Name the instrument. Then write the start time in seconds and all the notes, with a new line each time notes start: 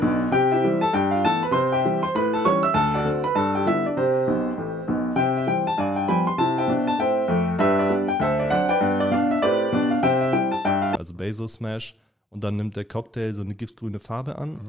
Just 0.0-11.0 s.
upright piano
Already playing: D4 B4 D5
0.02 B1 B2
0.31 C3 G4 G5
0.52 E4 C5 E5
0.64 E3 G3 C4
0.81 A4 A5
0.93 G2 G4 G5
1.11 F4 F5
1.24 E3 A3 B3 A4 A5
1.43 B4 B5
1.51 C3 C5 C6
1.72 G4 E5 G5
1.85 E3 G3 C4
2.03 C5 C6
2.15 A2 B4 B5
2.33 A4 A5
2.45 E3 G3 C#4 C#5 C#6
2.63 E5 E6
2.74 D2 A4 A5
2.94 F#4 D5 F#5
3.05 D3 A3 C4
3.24 B4 B5
3.35 G2 A4 A5
3.55 G4 G5
3.66 D3 G3 B3 E4 E5
3.86 D4 D5
3.97 C3 C4 G4 C5
4.28 B1 B2
4.57 A1 A2
4.88 B1 B2
5.16 C3 C5 E5 G5
5.37 E5
5.47 E3 G3 C4 G5
5.67 A5
5.78 G2 D5 F5 G#5
5.96 G5
6.08 F3 G3 B3 G5 G#5 B5
6.27 C6
6.38 C3 E4 A5
6.58 C5 E5 G5
6.68 B2 D4
6.87 A5
6.98 A2 C4 C5 E5 G5
7.28 F2 A3
7.59 G2 G4 B4 E5
7.79 G4 B4 D5
7.90 G3 B3 D4
8.08 G5
8.20 D2 A4 C5 E5
8.39 D5
8.50 F#3 C4 D4 C5 D5 F#5
8.69 B4 D5 G5
8.81 G2 B3
9.00 D5
9.11 B2 D4 F5
9.31 E5
9.42 A2 C4 G4 B4 D5
9.72 B2 D4
9.90 F5
10.03 C3 C5 E5 G5
10.21 E5
10.33 G3 C4 E4 G5
10.52 A5
10.65 G2 D5 E5 G5
10.82 F5